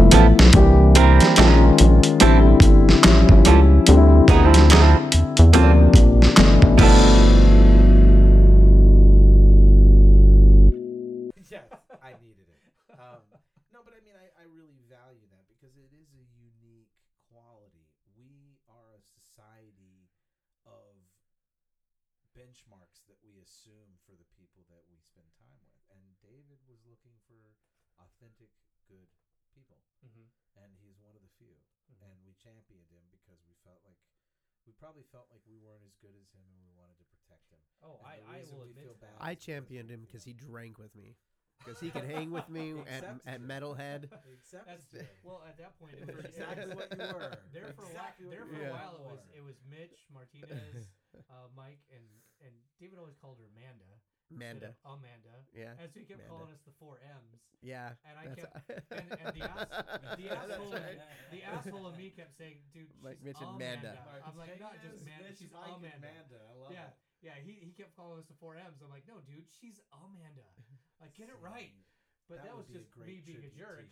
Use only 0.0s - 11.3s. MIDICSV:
0, 0, Header, 1, 5, 480
1, 0, Start_track
1, 0, Tempo, 833333
1, 309, Time_signature, 4, 2, 24, 8
1, 6512, End_track
2, 0, Start_track
2, 0, Title_t, "Hollow-body jazz guitar"
2, 0, Program_c, 0, 26
2, 69, Note_on_c, 0, 53, 58
2, 74, Note_on_c, 0, 59, 59
2, 77, Note_on_c, 0, 64, 59
2, 80, Note_on_c, 0, 69, 69
2, 144, Note_off_c, 0, 53, 0
2, 147, Note_off_c, 0, 59, 0
2, 149, Note_off_c, 0, 64, 0
2, 150, Note_off_c, 0, 69, 0
2, 551, Note_on_c, 0, 55, 75
2, 554, Note_on_c, 0, 60, 78
2, 558, Note_on_c, 0, 64, 69
2, 561, Note_on_c, 0, 70, 77
2, 775, Note_off_c, 0, 55, 0
2, 776, Note_off_c, 0, 60, 0
2, 778, Note_off_c, 0, 64, 0
2, 780, Note_off_c, 0, 70, 0
2, 789, Note_on_c, 0, 56, 75
2, 792, Note_on_c, 0, 61, 79
2, 796, Note_on_c, 0, 65, 74
2, 801, Note_on_c, 0, 70, 77
2, 930, Note_off_c, 0, 56, 0
2, 932, Note_off_c, 0, 61, 0
2, 934, Note_off_c, 0, 65, 0
2, 936, Note_off_c, 0, 70, 0
2, 1269, Note_on_c, 0, 55, 67
2, 1272, Note_on_c, 0, 60, 82
2, 1276, Note_on_c, 0, 64, 80
2, 1278, Note_on_c, 0, 69, 79
2, 1365, Note_off_c, 0, 55, 0
2, 1367, Note_off_c, 0, 60, 0
2, 1369, Note_off_c, 0, 64, 0
2, 1370, Note_off_c, 0, 69, 0
2, 1991, Note_on_c, 0, 55, 55
2, 1995, Note_on_c, 0, 61, 52
2, 1999, Note_on_c, 0, 65, 56
2, 2001, Note_on_c, 0, 69, 53
2, 2065, Note_off_c, 0, 55, 0
2, 2068, Note_off_c, 0, 61, 0
2, 2069, Note_off_c, 0, 65, 0
2, 2071, Note_off_c, 0, 69, 0
2, 2468, Note_on_c, 0, 52, 75
2, 2474, Note_on_c, 0, 59, 75
2, 2476, Note_on_c, 0, 63, 78
2, 2481, Note_on_c, 0, 68, 79
2, 2560, Note_off_c, 0, 52, 0
2, 2560, Note_on_c, 0, 53, 75
2, 2566, Note_off_c, 0, 59, 0
2, 2566, Note_on_c, 0, 60, 75
2, 2568, Note_off_c, 0, 63, 0
2, 2568, Note_on_c, 0, 64, 78
2, 2573, Note_off_c, 0, 68, 0
2, 2573, Note_on_c, 0, 69, 79
2, 2694, Note_off_c, 0, 53, 0
2, 2696, Note_off_c, 0, 60, 0
2, 2698, Note_off_c, 0, 64, 0
2, 2700, Note_off_c, 0, 69, 0
2, 2710, Note_on_c, 0, 53, 70
2, 2714, Note_on_c, 0, 60, 70
2, 2717, Note_on_c, 0, 64, 70
2, 2720, Note_on_c, 0, 69, 76
2, 2850, Note_off_c, 0, 53, 0
2, 2852, Note_off_c, 0, 60, 0
2, 2854, Note_off_c, 0, 64, 0
2, 2856, Note_off_c, 0, 69, 0
2, 3187, Note_on_c, 0, 58, 73
2, 3190, Note_on_c, 0, 60, 78
2, 3194, Note_on_c, 0, 65, 83
2, 3196, Note_on_c, 0, 69, 83
2, 3284, Note_off_c, 0, 58, 0
2, 3286, Note_off_c, 0, 60, 0
2, 3288, Note_off_c, 0, 65, 0
2, 3289, Note_off_c, 0, 69, 0
2, 3903, Note_on_c, 0, 53, 59
2, 3914, Note_on_c, 0, 59, 68
2, 3924, Note_on_c, 0, 64, 69
2, 3931, Note_on_c, 0, 69, 71
2, 6169, Note_off_c, 0, 53, 0
2, 6180, Note_off_c, 0, 59, 0
2, 6190, Note_off_c, 0, 64, 0
2, 6197, Note_off_c, 0, 69, 0
2, 6512, End_track
3, 0, Start_track
3, 0, Title_t, "Upright piano"
3, 0, Program_c, 1, 0
3, 0, Control_c, 1, 64, 127
3, 0, Note_on_c, 1, 53, 56
3, 0, Note_on_c, 1, 57, 54
3, 0, Note_on_c, 1, 59, 50
3, 0, Note_on_c, 1, 64, 60
3, 288, Note_off_c, 1, 53, 0
3, 290, Note_off_c, 1, 57, 0
3, 291, Note_off_c, 1, 59, 0
3, 292, Note_off_c, 1, 64, 0
3, 314, Note_on_c, 1, 52, 68
3, 316, Control_c, 1, 64, 0
3, 317, Note_on_c, 1, 58, 62
3, 318, Note_on_c, 1, 62, 59
3, 323, Note_on_c, 1, 67, 81
3, 401, Control_c, 1, 64, 127
3, 791, Note_off_c, 1, 52, 0
3, 793, Note_off_c, 1, 58, 0
3, 793, Note_on_c, 1, 51, 72
3, 794, Note_off_c, 1, 62, 0
3, 796, Note_off_c, 1, 67, 0
3, 796, Control_c, 1, 64, 0
3, 796, Note_on_c, 1, 56, 67
3, 799, Note_on_c, 1, 61, 63
3, 802, Note_on_c, 1, 65, 77
3, 882, Control_c, 1, 64, 127
3, 1271, Note_off_c, 1, 51, 0
3, 1272, Note_off_c, 1, 56, 0
3, 1273, Note_on_c, 1, 50, 67
3, 1274, Note_off_c, 1, 61, 0
3, 1275, Note_off_c, 1, 65, 0
3, 1275, Note_on_c, 1, 55, 64
3, 1277, Control_c, 1, 64, 0
3, 1279, Note_on_c, 1, 60, 60
3, 1281, Note_on_c, 1, 64, 80
3, 1364, Control_c, 1, 64, 127
3, 1748, Note_off_c, 1, 55, 0
3, 1751, Note_off_c, 1, 50, 0
3, 1754, Note_off_c, 1, 60, 0
3, 1754, Note_off_c, 1, 64, 0
3, 1754, Note_on_c, 1, 53, 67
3, 1757, Control_c, 1, 64, 0
3, 1757, Note_on_c, 1, 55, 61
3, 1760, Note_on_c, 1, 61, 61
3, 1763, Note_on_c, 1, 64, 73
3, 1859, Control_c, 1, 64, 127
3, 2228, Note_off_c, 1, 55, 0
3, 2230, Note_on_c, 1, 50, 62
3, 2232, Note_off_c, 1, 53, 0
3, 2235, Note_off_c, 1, 61, 0
3, 2236, Note_off_c, 1, 64, 0
3, 2237, Control_c, 1, 64, 0
3, 2237, Note_on_c, 1, 55, 62
3, 2242, Note_on_c, 1, 60, 65
3, 2247, Note_on_c, 1, 62, 58
3, 2284, Note_off_c, 1, 62, 0
3, 2286, Note_on_c, 1, 64, 73
3, 2332, Control_c, 1, 64, 127
3, 3170, Note_off_c, 1, 50, 0
3, 3174, Note_off_c, 1, 55, 0
3, 3177, Note_off_c, 1, 60, 0
3, 3194, Note_on_c, 1, 48, 69
3, 3195, Control_c, 1, 64, 0
3, 3197, Note_on_c, 1, 53, 64
3, 3199, Note_off_c, 1, 64, 0
3, 3200, Note_on_c, 1, 58, 60
3, 3202, Note_on_c, 1, 61, 59
3, 3240, Note_on_c, 1, 62, 71
3, 3241, Note_off_c, 1, 61, 0
3, 3313, Control_c, 1, 64, 127
3, 3672, Note_off_c, 1, 48, 0
3, 3673, Note_off_c, 1, 53, 0
3, 3674, Note_off_c, 1, 58, 0
3, 3674, Note_off_c, 1, 62, 0
3, 3674, Note_on_c, 1, 47, 63
3, 3676, Control_c, 1, 64, 0
3, 3678, Note_on_c, 1, 52, 57
3, 3679, Note_on_c, 1, 57, 57
3, 3683, Note_on_c, 1, 62, 67
3, 3764, Control_c, 1, 64, 127
3, 3890, Note_off_c, 1, 47, 0
3, 3899, Note_on_c, 1, 47, 63
3, 3911, Note_on_c, 1, 64, 56
3, 3913, Note_off_c, 1, 52, 0
3, 3914, Note_off_c, 1, 57, 0
3, 3915, Control_c, 1, 64, 0
3, 3916, Note_off_c, 1, 62, 0
3, 3923, Note_on_c, 1, 57, 57
3, 3935, Note_on_c, 1, 62, 62
3, 4002, Control_c, 1, 64, 127
3, 4157, Control_c, 1, 64, 0
3, 4247, Control_c, 1, 64, 127
3, 6142, Note_off_c, 1, 47, 0
3, 6154, Note_off_c, 1, 64, 0
3, 6166, Note_off_c, 1, 57, 0
3, 6178, Note_off_c, 1, 62, 0
3, 6512, End_track
4, 0, Start_track
4, 0, Title_t, "Analog synth bass"
4, 0, Program_c, 2, 38
4, 78, Note_on_c, 2, 33, 97
4, 191, Note_off_c, 2, 33, 0
4, 226, Note_on_c, 2, 35, 88
4, 295, Note_off_c, 2, 35, 0
4, 313, Note_on_c, 2, 36, 102
4, 692, Note_off_c, 2, 36, 0
4, 797, Note_on_c, 2, 34, 101
4, 984, Note_off_c, 2, 34, 0
4, 1038, Note_on_c, 2, 34, 86
4, 1151, Note_off_c, 2, 34, 0
4, 1280, Note_on_c, 2, 33, 98
4, 1466, Note_off_c, 2, 33, 0
4, 1502, Note_on_c, 2, 31, 86
4, 1695, Note_off_c, 2, 31, 0
4, 1757, Note_on_c, 2, 33, 100
4, 1871, Note_off_c, 2, 33, 0
4, 1899, Note_on_c, 2, 31, 93
4, 1971, Note_off_c, 2, 31, 0
4, 1998, Note_on_c, 2, 37, 87
4, 2184, Note_off_c, 2, 37, 0
4, 2237, Note_on_c, 2, 38, 97
4, 2424, Note_off_c, 2, 38, 0
4, 2469, Note_on_c, 2, 38, 98
4, 2850, Note_off_c, 2, 38, 0
4, 2959, Note_on_c, 2, 40, 42
4, 3016, Note_off_c, 2, 40, 0
4, 3104, Note_on_c, 2, 40, 75
4, 3200, Note_on_c, 2, 38, 89
4, 3208, Note_off_c, 2, 40, 0
4, 3386, Note_off_c, 2, 38, 0
4, 3422, Note_on_c, 2, 34, 82
4, 3615, Note_off_c, 2, 34, 0
4, 3678, Note_on_c, 2, 31, 90
4, 3791, Note_off_c, 2, 31, 0
4, 3819, Note_on_c, 2, 33, 89
4, 3891, Note_off_c, 2, 33, 0
4, 3913, Note_on_c, 2, 31, 90
4, 6156, Note_off_c, 2, 31, 0
4, 6512, End_track
5, 0, Start_track
5, 0, Title_t, "Drums"
5, 66, Note_on_c, 9, 42, 61
5, 69, Note_on_c, 9, 62, 31
5, 69, Note_on_c, 9, 64, 72
5, 123, Note_off_c, 9, 42, 0
5, 127, Note_off_c, 9, 62, 0
5, 127, Note_off_c, 9, 64, 0
5, 225, Note_on_c, 9, 38, 99
5, 283, Note_off_c, 9, 38, 0
5, 304, Note_on_c, 9, 42, 76
5, 308, Note_on_c, 9, 36, 100
5, 361, Note_off_c, 9, 42, 0
5, 366, Note_off_c, 9, 36, 0
5, 548, Note_on_c, 9, 42, 50
5, 606, Note_off_c, 9, 42, 0
5, 694, Note_on_c, 9, 42, 38
5, 706, Note_on_c, 9, 38, 33
5, 751, Note_off_c, 9, 42, 0
5, 764, Note_off_c, 9, 38, 0
5, 784, Note_on_c, 9, 42, 56
5, 801, Note_on_c, 9, 39, 77
5, 802, Note_on_c, 9, 38, 96
5, 842, Note_off_c, 9, 42, 0
5, 859, Note_off_c, 9, 39, 0
5, 860, Note_off_c, 9, 38, 0
5, 1028, Note_on_c, 9, 42, 64
5, 1086, Note_off_c, 9, 42, 0
5, 1172, Note_on_c, 9, 42, 41
5, 1230, Note_off_c, 9, 42, 0
5, 1268, Note_on_c, 9, 42, 69
5, 1325, Note_off_c, 9, 42, 0
5, 1498, Note_on_c, 9, 36, 82
5, 1509, Note_on_c, 9, 42, 66
5, 1556, Note_off_c, 9, 36, 0
5, 1566, Note_off_c, 9, 42, 0
5, 1663, Note_on_c, 9, 38, 31
5, 1721, Note_off_c, 9, 38, 0
5, 1748, Note_on_c, 9, 42, 70
5, 1750, Note_on_c, 9, 39, 78
5, 1751, Note_on_c, 9, 38, 92
5, 1806, Note_off_c, 9, 42, 0
5, 1808, Note_off_c, 9, 39, 0
5, 1809, Note_off_c, 9, 38, 0
5, 1894, Note_on_c, 9, 36, 79
5, 1952, Note_off_c, 9, 36, 0
5, 1987, Note_on_c, 9, 42, 57
5, 2045, Note_off_c, 9, 42, 0
5, 2226, Note_on_c, 9, 42, 70
5, 2284, Note_off_c, 9, 42, 0
5, 2465, Note_on_c, 9, 36, 69
5, 2469, Note_on_c, 9, 42, 47
5, 2522, Note_off_c, 9, 36, 0
5, 2527, Note_off_c, 9, 42, 0
5, 2615, Note_on_c, 9, 42, 37
5, 2628, Note_on_c, 9, 38, 29
5, 2673, Note_off_c, 9, 42, 0
5, 2686, Note_off_c, 9, 38, 0
5, 2707, Note_on_c, 9, 42, 53
5, 2724, Note_on_c, 9, 39, 73
5, 2725, Note_on_c, 9, 38, 94
5, 2764, Note_off_c, 9, 42, 0
5, 2781, Note_off_c, 9, 39, 0
5, 2782, Note_off_c, 9, 38, 0
5, 2949, Note_on_c, 9, 42, 60
5, 3007, Note_off_c, 9, 42, 0
5, 3093, Note_on_c, 9, 42, 37
5, 3150, Note_off_c, 9, 42, 0
5, 3188, Note_on_c, 9, 42, 68
5, 3246, Note_off_c, 9, 42, 0
5, 3419, Note_on_c, 9, 36, 74
5, 3430, Note_on_c, 9, 42, 61
5, 3476, Note_off_c, 9, 36, 0
5, 3487, Note_off_c, 9, 42, 0
5, 3584, Note_on_c, 9, 38, 30
5, 3641, Note_off_c, 9, 38, 0
5, 3667, Note_on_c, 9, 42, 61
5, 3669, Note_on_c, 9, 39, 74
5, 3670, Note_on_c, 9, 38, 91
5, 3724, Note_off_c, 9, 42, 0
5, 3727, Note_off_c, 9, 39, 0
5, 3728, Note_off_c, 9, 38, 0
5, 3814, Note_on_c, 9, 36, 75
5, 3872, Note_off_c, 9, 36, 0
5, 3909, Note_on_c, 9, 36, 77
5, 3910, Note_on_c, 9, 49, 68
5, 3967, Note_off_c, 9, 36, 0
5, 3968, Note_off_c, 9, 49, 0
5, 6512, End_track
0, 0, End_of_file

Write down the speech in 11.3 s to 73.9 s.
yes, I needed it. Um, no, but I mean, I, I really value that because it is a unique quality. We are a society of benchmarks that we assume for the people that we spend time with, and David was looking for authentic, good people, Mhm. and he's one of the few. Mhm. And we championed him because we felt like. We probably felt like we weren't as good as him, and we wanted to protect him. oh, and I, I will admit feel bad. I championed him because he drank with me. Because he could hang with me at, at. Metalhead. Accepts That's well at that point. It was exactly what you were. There for exactly a what while. There for Yeah. a while, it was it was Mitch Martinez, uh, Mike, and and David always called her Amanda. Amanda. Amanda. Yeah. And so he kept Amanda. calling us the four M's. Yeah. And I that's- kept and, and the ass the asshole right. the asshole of me kept saying, dude, Like she's Mitch and Amanda. Amanda. I'm like, not just Amanda, Mitch, she's Mike, and Amanda. Amanda. I love Yeah, it. Yeah. He, he kept calling us the four M's. I'm like, no, dude, she's Amanda. Like, get it right. But that, was would be a just great me being a jerk.